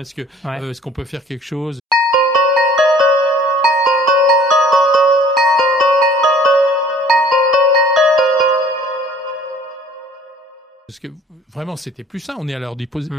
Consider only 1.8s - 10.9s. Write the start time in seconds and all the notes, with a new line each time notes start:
1.92 A#5 A#6
2.13 C5 C6
2.35 C#5 C#6
2.56 A#5 A#6
2.78 D#5 D#6
2.99 C#5 C#6
3.64 A#5 A#6
3.86 C5 C6
4.07 C#5 C#6
4.29 A#5 A#6
4.51 D#5 D#6
4.72 C#5 C#6
4.94 C#5 C#6
5.37 A#5 A#6
5.59 C5 C6
5.80 C#5 C#6
6.02 A#5 A#6
6.23 D#5 D#6
6.45 C#5 C#6
7.10 A#5 A#6
7.31 C5 C6
7.53 C#5 C#6
7.75 A#5 A#6
7.96 D#5 D#6
8.18 C5 C6
8.40 C5 C6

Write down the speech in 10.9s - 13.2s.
Est-ce que vraiment c'était plus ça On est à leur Hmm.